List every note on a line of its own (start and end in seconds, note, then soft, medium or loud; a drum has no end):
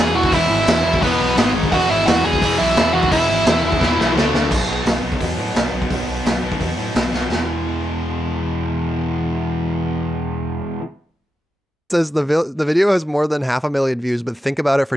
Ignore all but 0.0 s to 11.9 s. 0.00 0.12 E1 loud
0.00 0.12 E2 loud
0.00 0.30 E2 medium
0.00 0.13 B2 loud
0.00 0.31 B2 medium
0.00 0.13 E3 medium
0.00 0.32 E3 medium
0.00 0.14 G#3 medium
0.00 0.14 B3 medium
0.00 0.14 E4 loud
0.00 0.14 G#4 medium
0.00 0.14 G#5 loud
0.13 0.30 E1 loud
0.13 0.30 E2 medium
0.13 0.30 B2 medium
0.13 0.31 E3 medium
0.13 0.32 G#3 medium
0.13 0.31 B3 medium
0.13 0.32 E4 loud
0.13 0.32 F#4 medium
0.13 0.32 F#5 loud
0.23 kick loud
0.31 0.48 E1 loud
0.31 0.47 E2 loud
0.31 1.00 E2 loud
0.31 0.48 B2 medium
0.31 1.01 B2 loud
0.31 0.48 E3 loud
0.31 1.02 E3 loud
0.31 0.50 G#3 loud
0.31 0.49 B3 loud
0.31 0.49 E4 loud
0.31 0.99 E4 medium
0.31 1.04 E5 loud
0.31 kick loud
0.31 open hi-hat medium
0.49 0.65 G#1 loud
0.49 0.64 E2 medium
0.49 0.65 B2 medium
0.49 0.65 E3 medium
0.49 0.66 G#3 medium
0.49 0.66 B3 medium
0.49 0.66 E4 medium
0.65 0.82 E2 medium
0.65 0.83 B2 loud
0.65 0.83 E3 medium
0.65 0.84 G#3 medium
0.65 0.84 B3 medium
0.65 0.84 E4 medium
0.65 snare loud
0.65 open hi-hat medium
0.83 1.00 E1 loud
0.83 1.00 E2 medium
0.83 1.00 B2 loud
0.83 1.00 E3 medium
0.83 1.02 G#3 medium
0.83 1.02 B3 loud
0.83 1.02 E4 loud
0.94 kick loud
1.01 1.17 E1 loud
1.01 1.17 E2 loud
1.01 1.35 E2 medium
1.01 1.17 B2 loud
1.01 1.37 B2 medium
1.01 1.17 E3 medium
1.01 1.19 G#3 loud
1.01 1.18 B3 loud
1.01 1.52 B3 medium
1.01 1.18 E4 loud
1.01 1.51 B4 medium
1.01 kick loud
1.01 open hi-hat medium
1.05 1.37 E3 medium
1.18 1.35 B1 loud
1.18 1.35 E2 loud
1.18 1.35 B2 medium
1.18 1.35 E3 medium
1.18 1.36 G#3 medium
1.18 1.36 B3 medium
1.18 1.36 E4 loud
1.36 1.52 G#1 loud
1.36 1.70 G#2 medium
1.36 1.51 G#2 medium
1.36 1.52 D#3 loud
1.36 1.71 D#3 loud
1.36 1.53 G#3 loud
1.36 1.73 G#3 loud
1.36 1.53 D#4 loud
1.36 snare loud
1.36 open hi-hat medium
1.53 1.70 G#1 loud
1.53 1.70 G#2 medium
1.53 1.70 D#3 medium
1.53 1.71 G#3 medium
1.53 1.70 D#4 medium
1.63 kick medium
1.70 1.87 E1 loud
1.70 1.88 E2 loud
1.70 2.40 E2 loud
1.70 1.88 B2 loud
1.70 2.41 B2 loud
1.70 1.88 E3 loud
1.70 2.41 E3 loud
1.70 1.88 G#3 loud
1.70 1.89 B3 loud
1.70 1.88 E4 loud
1.70 1.89 F#4 medium
1.70 1.89 G#4 loud
1.70 1.90 F#5 loud
1.70 kick loud
1.70 open hi-hat medium
1.88 2.04 G#1 loud
1.88 2.05 E2 medium
1.88 2.05 B2 medium
1.88 2.04 E3 medium
1.88 2.05 G#3 medium
1.88 2.05 B3 medium
1.88 2.06 E4 medium
1.88 2.06 G#4 medium
1.88 2.07 E5 medium
2.06 2.23 E2 medium
2.06 2.22 E2 medium
2.06 2.23 B2 loud
2.06 2.22 E3 medium
2.06 2.23 G#3 medium
2.06 2.23 B3 medium
2.06 2.24 E4 loud
2.06 2.23 F#4 medium
2.06 2.24 G#4 loud
2.06 2.24 F#5 loud
2.06 snare loud
2.06 open hi-hat medium
2.23 2.39 E1 loud
2.23 2.40 E2 loud
2.23 2.41 B2 loud
2.23 2.40 E3 loud
2.23 2.40 G#3 loud
2.23 2.40 B3 loud
2.23 2.41 E4 loud
2.23 2.41 G#4 loud
2.23 2.57 G#4 medium
2.23 2.60 G#5 loud
2.33 kick loud
2.41 2.57 E1 loud
2.41 3.08 E2 medium
2.41 2.57 E2 medium
2.41 2.57 B2 loud
2.41 3.11 B2 medium
2.41 2.57 E3 loud
2.41 3.12 E3 medium
2.41 2.58 G#3 loud
2.41 2.58 B3 loud
2.41 2.58 E4 loud
2.41 2.59 G#4 loud
2.41 kick loud
2.41 open hi-hat medium
2.58 2.75 B1 medium
2.58 2.74 E2 medium
2.58 2.75 B2 medium
2.58 2.75 E3 medium
2.58 2.75 G#3 medium
2.58 2.75 B3 medium
2.58 2.76 E4 medium
2.58 2.92 E4 medium
2.58 2.76 G#4 medium
2.58 2.94 E5 loud
2.76 2.92 E1 medium
2.76 2.92 E2 medium
2.76 2.93 B2 medium
2.76 2.92 E3 medium
2.76 2.93 G#3 medium
2.76 2.93 B3 medium
2.76 2.93 E4 loud
2.76 2.93 G#4 loud
2.76 snare loud
2.76 open hi-hat medium
2.93 3.09 E1 loud
2.93 3.09 E2 medium
2.93 3.10 B2 medium
2.93 3.09 E3 medium
2.93 3.10 G#3 medium
2.93 3.10 B3 medium
2.93 3.10 E4 medium
2.93 3.10 F#4 medium
2.93 3.11 G#4 loud
2.93 3.11 F#5 medium
3.03 kick loud
3.10 3.27 E1 loud
3.10 3.79 E2 loud
3.10 3.27 E2 loud
3.10 3.28 B2 loud
3.10 3.80 B2 loud
3.10 3.27 E3 loud
3.10 3.81 E3 loud
3.10 3.28 G#3 loud
3.10 3.28 B3 loud
3.10 3.28 E4 loud
3.10 4.13 E4 medium
3.10 3.28 G#4 loud
3.10 4.12 E5 medium
3.10 kick medium
3.10 open hi-hat medium
3.28 3.44 G#1 medium
3.28 3.45 E2 loud
3.28 3.45 B2 medium
3.28 3.45 E3 medium
3.28 3.46 G#3 medium
3.28 3.46 B3 medium
3.28 3.46 E4 loud
3.28 3.47 G#4 medium
3.46 3.61 E2 loud
3.46 3.62 E2 medium
3.46 3.63 B2 medium
3.46 3.61 E3 medium
3.46 3.62 G#3 medium
3.46 3.62 B3 medium
3.46 3.63 E4 loud
3.46 3.63 G#4 loud
3.46 snare loud
3.46 open hi-hat medium
3.62 3.78 E1 loud
3.62 3.79 E2 medium
3.62 3.80 B2 loud
3.62 3.79 E3 loud
3.62 3.79 G#3 loud
3.62 3.80 B3 medium
3.62 3.80 E4 loud
3.62 3.80 G#4 loud
3.72 kick loud
3.80 3.96 E1 loud
3.80 4.14 E2 medium
3.80 3.97 E2 loud
3.80 3.97 B2 loud
3.80 4.15 B2 medium
3.80 3.96 E3 loud
3.80 4.16 E3 medium
3.80 3.97 G#3 loud
3.80 3.97 B3 loud
3.80 3.98 E4 loud
3.80 3.98 G#4 loud
3.80 kick loud
3.80 snare medium
3.98 4.13 B1 medium
3.98 4.14 E2 medium
3.98 4.15 B2 loud
3.98 4.14 E3 medium
3.98 4.15 G#3 medium
3.98 4.15 B3 medium
3.98 4.15 E4 medium
3.98 4.15 G#4 medium
3.98 snare medium
4.15 4.31 D2 loud
4.15 4.49 D3 medium
4.15 4.32 D3 medium
4.15 4.33 A3 loud
4.15 4.50 A3 loud
4.15 4.33 D4 loud
4.15 4.51 D4 loud
4.15 4.33 A4 loud
4.15 snare loud
4.33 4.52 D2 medium
4.33 4.49 D3 medium
4.33 4.50 A3 medium
4.33 4.50 D4 medium
4.33 4.50 A4 medium
4.33 snare loud
4.50 4.62 B1 medium
4.50 4.68 B2 medium
4.50 4.68 F#3 loud
4.50 4.69 B3 loud
4.50 4.69 D#4 loud
4.50 kick loud
4.50 crash loud
4.68 4.79 B1 medium
4.68 4.85 B2 medium
4.68 4.86 F#3 medium
4.68 4.86 B3 medium
4.68 4.86 D#4 medium
4.85 4.96 B1 medium
4.85 5.02 B2 medium
4.85 5.02 F#3 medium
4.85 5.03 B3 medium
4.85 5.04 D#4 medium
4.85 snare loud
4.85 open hi-hat medium
5.03 5.14 B1 medium
5.03 5.19 B2 medium
5.03 5.19 F#3 loud
5.03 5.20 B3 loud
5.03 5.20 D#4 medium
5.12 kick medium
5.20 5.31 E2 loud
5.20 5.36 B2 loud
5.20 5.37 F#3 medium
5.20 5.38 B3 loud
5.20 5.38 D#4 loud
5.20 kick medium
5.20 open hi-hat medium
5.37 5.49 A2 medium
5.37 5.54 B2 medium
5.37 5.55 F#3 medium
5.37 5.56 B3 medium
5.37 5.56 D#4 medium
5.55 5.66 B1 medium
5.55 5.71 B2 medium
5.55 5.72 F#3 medium
5.55 5.73 B3 medium
5.55 5.72 D#4 medium
5.55 snare loud
5.55 open hi-hat medium
5.72 5.83 B1 medium
5.72 5.90 B2 medium
5.72 5.90 F#3 medium
5.72 5.90 B3 medium
5.72 5.91 D#4 medium
5.82 kick medium
5.91 6.01 B1 medium
5.91 6.06 B2 loud
5.91 6.07 F#3 medium
5.91 6.07 B3 loud
5.91 6.08 D#4 loud
5.91 kick medium
5.91 open hi-hat medium
6.07 6.19 B1 medium
6.07 6.24 B2 medium
6.07 6.25 F#3 medium
6.07 6.25 B3 medium
6.07 6.25 D#4 medium
6.25 6.37 B1 medium
6.25 6.41 B2 medium
6.25 6.42 F#3 medium
6.25 6.42 B3 medium
6.25 6.43 D#4 medium
6.25 snare loud
6.25 open hi-hat medium
6.43 6.54 B1 medium
6.43 6.58 B2 medium
6.43 6.59 F#3 medium
6.43 6.59 B3 medium
6.43 6.60 D#4 loud
6.52 kick medium
6.60 6.71 E2 medium
6.60 6.76 B2 medium
6.60 6.77 F#3 loud
6.60 6.77 B3 medium
6.60 6.77 D#4 loud
6.60 kick medium
6.60 open hi-hat soft
6.77 6.89 A2 medium
6.77 6.93 B2 medium
6.77 6.94 F#3 medium
6.77 6.94 B3 medium
6.77 6.95 D#4 medium
6.95 7.06 B1 medium
6.95 7.10 B2 medium
6.95 7.11 F#3 medium
6.95 7.12 B3 medium
6.95 7.12 D#4 medium
6.95 snare loud
6.95 open hi-hat medium
7.12 7.24 B1 medium
7.12 7.29 B2 medium
7.12 7.29 F#3 medium
7.12 7.30 B3 medium
7.12 7.30 D#4 medium
7.12 snare medium
7.29 10.60 E1 medium
7.29 10.79 E2 medium
7.29 10.81 B2 loud
7.29 10.79 E3 medium
7.29 10.80 G#3 medium
7.29 10.82 B3 loud
7.29 10.83 E4 loud
7.29 snare medium
7.33 10.83 E3 medium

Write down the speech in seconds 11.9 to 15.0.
says the vi- the video has more than half a million views, but think about it for